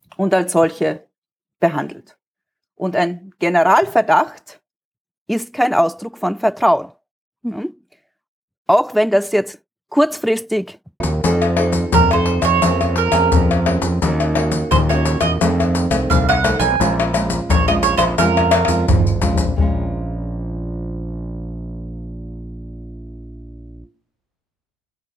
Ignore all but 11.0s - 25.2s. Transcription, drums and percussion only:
11.03 pandeiro, maracas
11.24 pandeiro, maracas, surdo
11.42 pandeiro, tamborim, maracas
11.57 pandeiro, tamborim
11.73 pandeiro, maracas, surdo
11.92 pandeiro, maracas, surdo
12.11 pandeiro, tamborim, maracas
12.26 pandeiro
12.42 pandeiro, tamborim, maracas, surdo
12.62 pandeiro, tamborim, maracas, surdo
12.81 pandeiro, tamborim, maracas, surdo
12.96 pandeiro
13.12 pandeiro, tamborim, maracas, surdo
13.32 pandeiro, maracas, surdo
13.51 pandeiro, tamborim, maracas
13.66 pandeiro, tamborim, surdo
13.82 pandeiro, maracas
14.02 pandeiro, maracas, surdo
14.20 pandeiro, tamborim, maracas
14.35 pandeiro, tamborim
14.52 pandeiro, maracas, surdo
14.72 pandeiro, maracas, surdo
14.90 pandeiro, tamborim, maracas
15.05 pandeiro, maracas
15.21 pandeiro, tamborim, maracas, surdo
15.41 pandeiro, tamborim, maracas, surdo
15.60 pandeiro, tamborim, maracas, surdo
15.75 pandeiro, maracas
15.91 pandeiro, tamborim, maracas, surdo
16.11 pandeiro, maracas, surdo
16.30 pandeiro, tamborim, maracas
16.44 pandeiro, tamborim, maracas, surdo
16.60 pandeiro, maracas
16.81 pandeiro, maracas, surdo
17.00 pandeiro, tamborim, maracas
17.14 pandeiro, tamborim, maracas
17.30 pandeiro, maracas, surdo
17.50 pandeiro, maracas, surdo
17.68 pandeiro, tamborim, maracas
17.83 pandeiro, maracas
17.98 pandeiro, tamborim, maracas, surdo
18.18 pandeiro, tamborim, maracas, surdo
18.37 pandeiro, tamborim, maracas, surdo
18.51 pandeiro, tamborim, maracas
18.65 pandeiro, tamborim, maracas, surdo
18.88 surdo, pandeiro, maracas
19.00 surdo
19.07 pandeiro, maracas
19.22 pandeiro, maracas, surdo
19.34 pandeiro, maracas, surdo
19.46 surdo
19.58 surdo

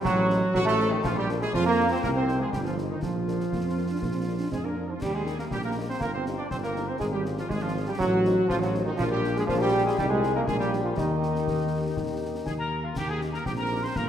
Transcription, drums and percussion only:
0.05 concert bass drum, snare
0.30 snare
0.55 concert bass drum, snare
0.67 snare
0.80 snare
1.04 concert bass drum, snare, crash
1.29 snare
1.42 snare
1.54 concert bass drum, snare
2.03 concert bass drum, snare
2.28 snare
2.53 concert bass drum, snare
2.65 snare
2.78 snare
3.02 concert bass drum, snare
3.28 snare
3.40 snare
3.53 concert bass drum, snare
4.02 concert bass drum, snare
4.52 concert bass drum, snare
5.02 concert bass drum, snare, crash
5.27 snare
5.39 snare
5.51 concert bass drum, snare
6.01 concert bass drum, snare
6.26 snare
6.51 concert bass drum, snare
6.63 snare
6.76 snare
7.00 concert bass drum, snare
7.25 snare
7.37 snare
7.50 concert bass drum, snare
8.00 concert bass drum, snare
8.25 snare
8.50 concert bass drum, snare
8.62 snare
8.74 snare
8.99 concert bass drum, snare, crash
9.24 snare
9.36 snare
9.49 concert bass drum, snare
9.98 concert bass drum, snare
10.23 snare
10.48 concert bass drum, snare
10.60 snare
10.73 snare
10.98 concert bass drum, snare
11.23 snare
11.35 snare
11.48 concert bass drum, snare
11.97 concert bass drum, snare
12.46 concert bass drum, snare
12.96 concert bass drum, snare, crash
13.21 snare
13.34 snare
13.46 concert bass drum, snare
13.96 concert bass drum, snare

